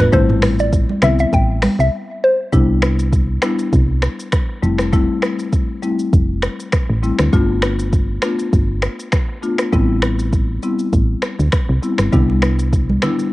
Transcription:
Already playing: marimba A3 B3 D4 F4
0.00 synth pluck B4
0.12 fm bass A1, marimba G3 A3 C4 E4, synth pluck C5, kick, low conga, shaker
0.29 mid tom, high conga
0.42 finger snap, cross-stick, open hi-hat, shaker
0.59 synth pluck D5, shaker
0.73 kick, shaker
0.89 high conga
1.02 fm bass C2, marimba G3 B3 C4 E4, synth pluck E5, finger snap, cross-stick, low conga, shaker
1.19 synth pluck E5, shaker
1.33 fm bass A1, synth pluck G5, kick, shaker
1.62 finger snap, cross-stick, open hi-hat, high conga, shaker
1.79 fm bass C2, synth pluck E5, shaker
2.24 synth pluck C5
2.52 fm bass C2, marimba G3 B3 D4 E4, kick, shaker
2.82 finger snap, cross-stick, shaker
2.99 shaker
3.13 kick, shaker
3.42 marimba G3 B3 D4 E4, finger snap, cross-stick, shaker
3.59 shaker
3.73 fm bass C2, kick, shaker
4.02 finger snap, cross-stick, shaker
4.20 shaker
4.32 finger snap, kick, cross-stick, shaker
4.62 fm bass F1, marimba G3 A3 C4 E4, shaker
4.78 finger snap, cross-stick, shaker
4.93 marimba G3 A3 C4 E4, kick, shaker
5.22 finger snap, cross-stick, shaker
5.39 shaker
5.53 kick, shaker
5.83 marimba G3 A3 C4 E4, shaker
5.99 shaker
6.13 fm bass F1, kick, shaker
6.42 finger snap, cross-stick, shaker
6.60 shaker
6.72 finger snap, kick, cross-stick, shaker
6.89 fm bass A1
7.03 marimba G3 A3 C4 E4, shaker
7.18 fm bass D2, finger snap, cross-stick, shaker
7.33 fm bass G1, marimba A3 B3 D4 F4, kick, shaker
7.62 finger snap, cross-stick, shaker
7.79 shaker
7.93 kick, shaker
8.22 marimba A3 B3 D4 F4, finger snap, cross-stick, shaker
8.39 shaker
8.53 fm bass G1, kick, shaker
8.82 finger snap, cross-stick, shaker
9.00 shaker
9.12 finger snap, kick, cross-stick, shaker
9.42 marimba A3 B3 D4 F4, shaker
9.58 finger snap, cross-stick, shaker
9.73 fm bass A1, marimba G3 B3 C4 E4, kick, shaker
10.02 finger snap, cross-stick, shaker
10.19 shaker
10.33 kick, shaker
10.63 marimba G3 B3 C4 E4, shaker
10.79 shaker
10.93 fm bass A1, kick, shaker
11.22 finger snap, cross-stick, shaker
11.39 fm bass D2, shaker
11.52 finger snap, kick, cross-stick, shaker
11.69 fm bass C2
11.83 marimba G3 B3 C4 E4, shaker
11.98 fm bass G1, finger snap, cross-stick, shaker
12.13 fm bass C2, marimba G3 B3 D4 E4, kick, low conga, shaker
12.30 high conga
12.42 finger snap, cross-stick, shaker
12.59 shaker
12.73 kick, shaker
12.90 high conga
13.02 marimba G3 B3 D4 E4, finger snap, cross-stick, low conga, shaker
13.19 shaker

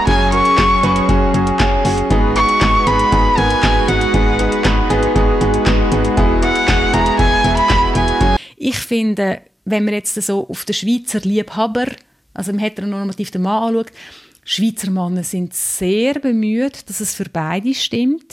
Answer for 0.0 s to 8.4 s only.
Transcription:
0.07 fm bass F#1, analog synth pad F#3 C#4 G#4, grand piano C#4 F#4 G#4, erhu G#5, kick, closed hi-hat
0.32 grand piano C#4 F#4 A#4, erhu C#6, closed hi-hat
0.45 closed hi-hat
0.58 fm bass F#1, grand piano C#4 F#4 G#4, kick, snare, clap, closed hi-hat
0.83 fm bass F#1, grand piano C#4 F#4 B4, closed hi-hat
0.96 closed hi-hat
1.09 fm bass F#1, grand piano C#4 F#4 G#4, kick, closed hi-hat
1.34 fm bass F#1, grand piano C#4 F#4 G#4, closed hi-hat
1.47 closed hi-hat
1.60 fm bass F#1, grand piano C#4 F#4 G#4 G#5, kick, snare, clap, closed hi-hat
1.85 fm bass F#1, grand piano C#4 F#4 G#4 F#5, open hi-hat
1.98 closed hi-hat
2.10 fm bass G#1, analog synth pad G#3 F#4 B4, grand piano B3 D#4 G#4, kick, closed hi-hat
2.36 grand piano B3 D#4 G#4, erhu C#6, closed hi-hat
2.49 closed hi-hat
2.61 fm bass G#1, grand piano B3 D#4 G#4, kick, snare, clap, closed hi-hat
2.87 fm bass G#1, grand piano B3 D#4 G#4, erhu B5, closed hi-hat
2.99 closed hi-hat
3.12 fm bass G#1, grand piano B3 D#4 G#4, kick, closed hi-hat
3.38 fm bass G#1, grand piano B3 D#4 A#4, erhu G#5, closed hi-hat
3.50 closed hi-hat
3.63 fm bass G#1, grand piano B3 D#4 G#4, kick, snare, clap, closed hi-hat
3.88 fm bass G#1, grand piano B3 D#4 F#4, erhu F#5, closed hi-hat
4.01 closed hi-hat
4.14 fm bass G#1, grand piano B3 D#4 G#4, kick, closed hi-hat
4.39 grand piano B3 D#4 G#4, closed hi-hat
4.52 closed hi-hat
4.65 fm bass G#1, grand piano B3 D#4 B4, kick, snare, clap, closed hi-hat
4.90 fm bass G#1, grand piano B3 D#4 G#4, closed hi-hat
5.03 closed hi-hat
5.16 fm bass G#1, grand piano B3 D#4 G#4, kick, closed hi-hat
5.41 fm bass G#1, grand piano B3 D#4 G#4, closed hi-hat
5.54 closed hi-hat
5.66 fm bass G#1, grand piano B3 D#4 G#4, kick, snare, clap, closed hi-hat
5.92 fm bass G#1, grand piano B3 D#4 G#4, closed hi-hat
6.05 closed hi-hat
6.17 fm bass E1, grand piano B3 E4 G#4, analog synth pad E4, kick, closed hi-hat
6.43 grand piano B3 E4 G#4, erhu F#5, closed hi-hat
6.55 closed hi-hat
6.68 fm bass E1, grand piano B3 E4 G#4, kick, snare, clap, closed hi-hat
6.93 fm bass E1, grand piano B3 E4 G#4, erhu A#5, closed hi-hat
7.06 closed hi-hat
7.19 fm bass E1, grand piano B3 E4 G#4, erhu G#5, kick, closed hi-hat
7.44 fm bass E1, grand piano B3 E4 G#4, closed hi-hat
7.57 erhu B5, closed hi-hat
7.70 fm bass E1, grand piano B3 E4 G#4, kick, snare, clap, closed hi-hat
7.95 fm bass E1, grand piano B3 E4 G#4, erhu G#5, closed hi-hat
8.08 closed hi-hat
8.21 fm bass F#1, analog synth pad F#3 C#4 G#4, grand piano C#4 F#4 G#4, kick, closed hi-hat

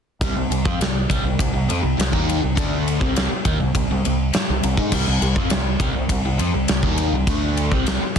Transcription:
0.21 fingered electric bass C2, overdriven electric guitar C3 G3, kick, ride
0.36 fingered electric bass C2, overdriven electric guitar C3 G3
0.50 fingered electric bass C2, overdriven electric guitar C3 G3, ride
0.65 fingered electric bass F2, overdriven electric guitar F3 C4, kick
0.79 fingered electric bass C2, overdriven electric guitar C3 G3, snare, ride
1.10 fingered electric bass C2, overdriven electric guitar C3 G3, kick, ride
1.24 fingered electric bass C2, overdriven electric guitar C3 G3
1.39 fingered electric bass C2, overdriven electric guitar C3 G3, kick, ride
1.54 fingered electric bass C2, overdriven electric guitar C3 G3
1.69 fingered electric bass F2, overdriven electric guitar F3 C4, ride
1.83 fingered electric bass C2, overdriven electric guitar C3 G3
1.97 fingered electric bass C2, overdriven electric guitar C3 G3, snare, ride
2.12 fingered electric bass D#2, overdriven electric guitar D#3 A#3 D#4, kick
2.29 ride
2.42 fingered electric bass C2, overdriven electric guitar C3 G3
2.55 fingered electric bass D2, overdriven electric guitar D3 A3 D4, kick, ride
2.88 ride
3.00 fingered electric bass C2, overdriven electric guitar C3 G3 C4, kick
3.16 snare, ride
3.31 muted overdriven electric guitar stroke
3.45 fingered electric bass D#2, overdriven electric guitar D#3 A#3, kick, ride
3.60 fingered electric bass C2, overdriven electric guitar C3 G3
3.75 fingered electric bass C2, overdriven electric guitar C3 G3, kick, ride
3.90 fingered electric bass C2, overdriven electric guitar C3 G3
4.05 fingered electric bass C2, overdriven electric guitar C3 G3, ride
4.33 muted overdriven electric guitar stroke, snare, ride
4.49 fingered electric bass C2, overdriven electric guitar C3 G3
4.63 fingered electric bass C2, overdriven electric guitar C3 G3, ride
4.77 fingered electric bass G#2, overdriven electric guitar G#3 D#4, kick
4.92 fingered electric bass C2, overdriven electric guitar C3 G3, kick, crash
5.07 fingered electric bass C2, overdriven electric guitar C3 G3
5.22 fingered electric bass C2, overdriven electric guitar C3 G3, ride
5.36 fingered electric bass F2, overdriven electric guitar F3 C4, kick
5.50 fingered electric bass C2, overdriven electric guitar C3 G3, snare, ride
5.80 fingered electric bass C2, overdriven electric guitar C3 G3, kick, ride
5.95 fingered electric bass C2, overdriven electric guitar C3 G3
6.09 fingered electric bass C2, overdriven electric guitar C3 G3, kick, ride
6.25 fingered electric bass C2, overdriven electric guitar C3 G3
6.38 fingered electric bass F2, overdriven electric guitar F3 C4, ride
6.54 fingered electric bass C2, overdriven electric guitar C3 G3
6.68 fingered electric bass C2, overdriven electric guitar C3 G3, snare, ride
6.83 fingered electric bass D#2, overdriven electric guitar D#3 A#3 D#4, kick
6.98 ride
7.12 fingered electric bass C2, overdriven electric guitar C3 G3
7.27 fingered electric bass D2, overdriven electric guitar D3 A3 D4, kick, ride
7.57 ride
7.72 fingered electric bass C2, overdriven electric guitar C3 G3 C4, kick
7.87 snare, ride
8.02 muted fingered electric bass stroke, muted overdriven electric guitar stroke

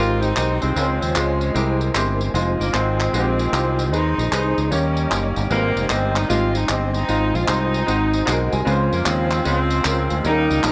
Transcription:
Already playing: fingered electric bass G#1, grand piano G#3 C4 D#4 G4, tonewheel organ D#4 G4 C5 G5, saxophone section F4
0.00 saxophone section C4, grand piano A#4
0.21 saxophone section D#4, tambourine
0.35 fingered electric bass B1, grand piano G#3 C4 D#4 G4 A#4, saxophone section D#4, clap, tambourine
0.42 grand piano C5
0.61 fingered electric bass C2, saxophone section F3 G#3 C4, tambourine
0.76 fingered electric bass C#2, grand piano C#3 G#3 C4 C#4 F4 A#4, tonewheel organ F4 C5 C#5 G#5, tambourine
0.82 grand piano C5
1.01 fingered electric bass D#2, saxophone section C4, tambourine
1.15 fingered electric bass C#2, saxophone section C3 F3 G#3, grand piano G#3 C4 C#4 F4 C5, clap, tambourine
1.41 tambourine
1.54 fingered electric bass C2, grand piano C3 G#3 C4 E4 G4 A#4, tonewheel organ E4 A#4 G#5, tambourine
1.81 tambourine
1.94 fingered electric bass G1, grand piano G#3 C4 E4 G4 C5, clap, tambourine
2.21 tambourine
2.34 fingered electric bass F1, grand piano G#3 C4 D#4 F4 C5, tonewheel organ F4 D#5, tambourine
2.60 fingered electric bass G1, saxophone section A#3, tambourine
2.73 fingered electric bass G#1, saxophone section D#3 G#3 C4, grand piano G#3 C4 D#4 F4 C5, clap, tambourine
3.00 clap, tambourine
3.13 fingered electric bass A#1, saxophone section D#3 G#3 C4, grand piano G#3 C4 D#4 F4 F#4, tambourine
3.20 grand piano G4
3.39 tambourine
3.52 fingered electric bass C2, grand piano G#3 C4 D#4 F4 G4, clap, tambourine
3.79 tambourine
3.91 fingered electric bass D#2, grand piano D#3 D#4 G#4 B4, saxophone section G#3 C4 D#4, tonewheel organ G#4 D#5 C6, tambourine
3.98 grand piano C5
4.18 fingered electric bass A#1, tambourine
4.32 fingered electric bass C2, saxophone section G#3 C4 D#4, grand piano D#4 G#4 B4, clap, tambourine
4.38 grand piano C5
4.58 fingered electric bass C#2, tambourine
4.70 fingered electric bass D#2, grand piano D#3 A#3 C#4 D#4 G4 C#5, tonewheel organ G3 C#5 A#5, saxophone section G3 A#3 C#4, tambourine
4.97 tambourine
5.10 fingered electric bass F#1, grand piano A#3 C#4 D#4 G4 C5, clap, tambourine
5.16 grand piano C#5
5.36 fingered electric bass G1, tambourine
5.50 fingered electric bass G#1, grand piano G#2 G#3 C4 D#4 G4 B4, saxophone section D#3 G3 A#3, tonewheel organ C5 G#5, tambourine
5.57 grand piano C5
5.76 fingered electric bass F1, tambourine
5.89 fingered electric bass G1, grand piano G#3 B3 D#4 G4 D#5, saxophone section C4, clap, tambourine
5.95 grand piano C4
6.16 saxophone section D#4, clap, tambourine
6.29 fingered electric bass G#1, grand piano G#3 A#3 D#4 G4 D#5, saxophone section C4 F4, tambourine
6.34 grand piano C4
6.55 saxophone section D#4, tambourine
6.68 fingered electric bass G1, grand piano G#3 C4 D#4 G4 D#5, saxophone section C4, clap, tambourine
6.93 saxophone section C4 D#4, tambourine
7.08 fingered electric bass G#1, grand piano G#2 G#3 C4 D#4 F4 C5, tonewheel organ F4, tambourine
7.33 fingered electric bass A#1, saxophone section F4, tambourine
7.47 fingered electric bass C2, grand piano G#3 C4 D#4 F4 C5, saxophone section C4 D#4, clap, tambourine
7.74 tambourine
7.86 fingered electric bass G#1, grand piano G#2 G#3 C4 D#4 F#4 C5, tonewheel organ F#4 C5 D#5, tambourine
8.13 grand piano D#5, tambourine
8.26 fingered electric bass B1, grand piano G#3 C4 D#4 F#4 G#4 F#5, clap, tambourine
8.32 grand piano A#4
8.52 fingered electric bass C2, grand piano G#5, tambourine
8.65 fingered electric bass C#2, grand piano C#3 G#3 C4 C#4 F4 B4, tonewheel organ F4 F5, tambourine
8.71 grand piano C5
8.92 fingered electric bass F2, saxophone section A#3, tambourine
9.05 fingered electric bass D#2, saxophone section F3 G#3 C4, grand piano G#3 C4 C#4 F4 D#5, clap, tambourine
9.31 clap, tambourine
9.44 fingered electric bass C#2, saxophone section F3 G#3 C4, grand piano G#3 C4 C#4 F4 C5, tambourine
9.70 tambourine
9.84 fingered electric bass C#2, grand piano G#3 C4 C#4 F4 A#4, clap, tambourine
10.10 fingered electric bass D2, tambourine
10.23 fingered electric bass D#2, grand piano D#3 G3 A#3 C#4 D#4 G#4, saxophone section G3 A#3 D#4, tonewheel organ D#4 A#4 G5, tambourine
10.30 grand piano A#4
10.50 fingered electric bass C#2, tambourine
10.63 fingered electric bass A#1, grand piano G3 A#3 C#4 D#4 A4, saxophone section G3 A#3 D#4, clap, tambourine

